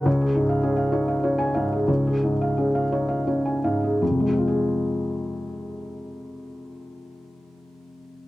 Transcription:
felt piano
0.06 C#2 C#5
0.21 G#4
0.35 G#2
0.49 F5
0.63 C#4 G#4
0.76 F5
0.92 D#4 C#5
1.08 F5
1.23 C#4 C#5
1.38 G#5
1.54 G#2 F5
1.72 G#4
1.88 C#2 C#5
2.07 G#4
2.24 G#2
2.41 F5
2.57 C#4 G#4
2.75 F5
2.92 D#4 C#5
3.08 F5
3.27 C#4 C#5
3.45 G#5
3.64 G#2 F5
3.84 G#4
4.02 F2
4.11 C3
4.20 G#3
4.29 C4
4.38 F4
4.48 G#4

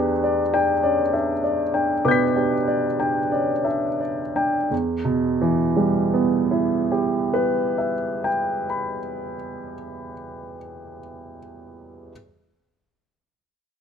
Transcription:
grand piano
Already playing: E2 D4 G4 B4
0.23 D5
0.53 D4 G5
0.83 C#4 D5
1.13 D4 E5
1.44 D5
1.74 D4 G5
2.05 B2 B4 D6 G6
2.11 B6
2.36 D4 G4
2.67 D5
3.00 D4 G5
3.31 C#4 D5
3.65 D4 E5
4.00 D5
4.36 D4 G5
4.71 E2
5.05 B2
5.41 E3
5.76 G3
6.14 B3
6.51 E4
6.92 G4
7.34 B4
7.78 E5
8.24 G5
8.70 B5

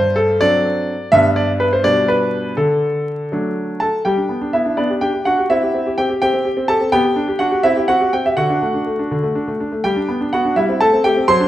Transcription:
grand piano
Already playing: G2 C5
0.16 A4
0.41 F#3 C4 D4 D5
1.12 G2 G3 B3 D4 E5
1.36 D5
1.60 B4
1.73 C5
1.84 B2 G3 D4 D5
2.08 B4
2.57 D3 A4
3.32 F#3 A3 D4
3.80 A4 A5
4.05 G3 G4 G5
4.17 D4
4.29 B3
4.41 D4
4.53 B3 E4 E5
4.65 D4
4.77 B3 D4 D5
4.90 G4
5.01 D4 G4 G5
5.13 G4
5.25 D4 F#4 F#5
5.38 G4
5.50 C4 E4 E5
5.63 G4
5.74 C4
5.86 G4
5.98 C4 G4 G5
6.10 G4
6.22 C4 G4 G5
6.33 C4
6.45 G4
6.57 C4
6.68 G4 A4 A5
6.81 C4
6.92 B3 G4 G5
7.04 G4
7.16 D4
7.28 G4
7.39 D4 F#4 F#5
7.51 G4
7.63 C4 E4 E5
7.76 G4
7.88 C4 F#4 F#5
8.01 G4
8.13 C4 G5
8.26 G4 E5
8.37 D3 F#4 F#5
8.50 D4
8.62 A3
8.74 D4
8.86 A3
8.99 D4
9.11 D3
9.23 A3
9.35 D4
9.48 A3
9.60 D4
9.72 A3
9.84 G3 G4 G5
9.96 D4
10.08 B3
10.21 D4
10.33 B3 F#4 F#5
10.45 D4
10.56 G3 E4 E5
10.69 C4
10.81 A3 A4 A5
10.93 C4
11.04 A3 G4 G5
11.17 C4
11.28 F#3 C5 C6
11.40 D4

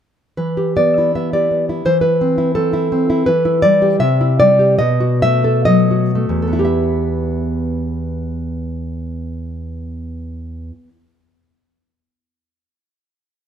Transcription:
nylon-string guitar
0.37 E3 B4
0.57 G4
0.77 B3 D5
0.98 E4
1.15 B3 E5
1.33 G4 D5
1.51 B3
1.69 E4
1.85 E3 C5
2.01 E4 B4
2.21 C4
2.38 E4
2.55 C4 A4
2.73 E4
2.92 C4
3.10 E4
3.26 E3 B4
3.45 E4
3.62 G3 D5
3.82 G4
4.00 C3 E5
4.21 E4
4.40 G3 D5
4.59 G4
4.79 B2 D#5
5.00 F#4
5.22 A3 E5
5.44 A4
5.65 F#3 D#5
5.91 F#4
6.15 A3
6.29 E2
6.42 A4
6.47 B3
6.53 E4
6.59 G4
6.65 E5

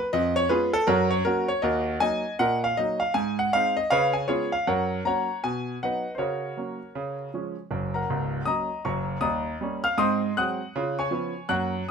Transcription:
grand piano
0.13 F2 D#5
0.36 C#5
0.49 G#3 B3 C#4 F4 G#4 B4
0.73 A4
0.87 F#2 C#4 F#4 A#4
1.11 C#5
1.25 F#3 A#3 C#4 F#4 A#4
1.48 C#5
1.62 D#2 F#4 A#4 D#5
2.00 F#3 A#3 D#4 D#5 G#5
2.39 A#2 A#4 D#5 F#5
2.64 F5
2.77 F#3 A#3 D#4 D#5
3.00 F5
3.14 G#2 G#5
3.39 F#5
3.53 G#3 C4 D#4 F5
3.77 D#5
3.90 C#3 B4 C#5 F5
4.13 G#5
4.28 G#3 B3 C#4 F4 G#4 C#5
4.52 F5
4.67 F#2 A#4 C#5 F#5
5.05 F#3 A#3 C#4 C#5 F#5 A#5
5.44 B2 G#5
5.83 F#3 B3 D#4 B4 D#5 F#5
6.15 C#3 C5 C#5
6.19 F#4 A#4
6.57 F#3 A#3 C#4
6.95 C#3
7.34 F3 G#3 C#4
7.71 F#1 F#2
7.94 A#4 F#5 A#5
8.10 C#1 C#2
8.46 F#3 A#3 C#4 D#5 A#5 D#6
8.85 F#1 F#2 C#5 A#5 C#6
9.21 D#2 G3 D#5 A#5 D#6
9.61 G3 A#3 C#4
9.84 F5 F6
9.98 G#2 C4 D#5 C6 D#6
10.37 F#3 G#3 C4 F#5 D#6 F#6
10.76 C#3 F4
10.99 C#5 G#5 C#6
11.11 F3 B3 C#4
11.49 F#2 A#3 F#5 C#6 F#6

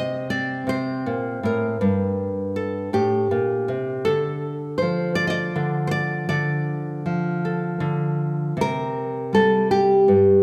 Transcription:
nylon-string guitar
Already playing: C3 D#5
0.30 C4 D5
0.67 C3 C5
1.06 A#2
1.43 A2 A#4
1.81 G2 D4
2.56 A4
2.93 A2 G4
3.31 A#2
3.68 C3
4.05 D3 A4
4.78 C5
4.82 F3
5.15 D5
5.27 D5 D#5
5.56 D3
5.87 C5 D5
6.29 D3 D5
7.06 F3
7.45 A4
7.80 D3
8.57 C3
8.61 A#4
9.33 G3 A4
9.71 G4
10.08 G2

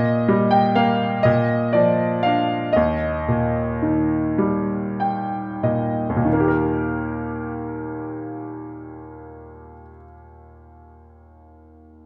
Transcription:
grand piano
Already playing: A#2 D#5
0.29 G3
0.51 G5
0.75 A#3 F5
1.23 A#2 D#5
1.73 F3 D5
2.23 D4 F5
2.73 D#2 D#5
3.28 A#2
3.82 D#3
4.38 G3
5.00 G5
5.63 A#2 D#5
6.09 D#2
6.17 A#2
6.25 D#3
6.33 A#3
6.40 G4
6.48 A#4

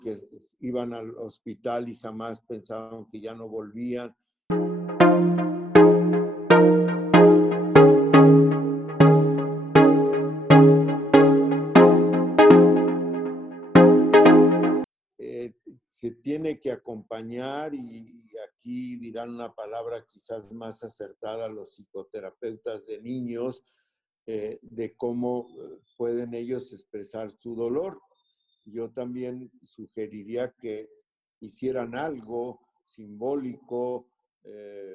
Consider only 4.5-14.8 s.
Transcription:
synth pluck
5.00 F3 D#4 F4
5.75 F3 D#4 G#4
6.50 F3 D#4 A#4
7.14 F3 D#4 G#4
7.75 D#3 C#4 G#4
8.14 D#3 C#4 G#4
9.00 D#3 C#4 G#4
9.75 D#3 C#4 G#4
10.50 D#3 C#4 G#4
11.14 D#3 C#4 G#4
11.75 F3 C4 D#4 G#4
12.39 D#4 G#4
12.50 F3 C4 D#4 G#4
13.75 F3 C4 D#4 G#4
14.14 D#4 G#4
14.25 F3 C4 D#4 G#4

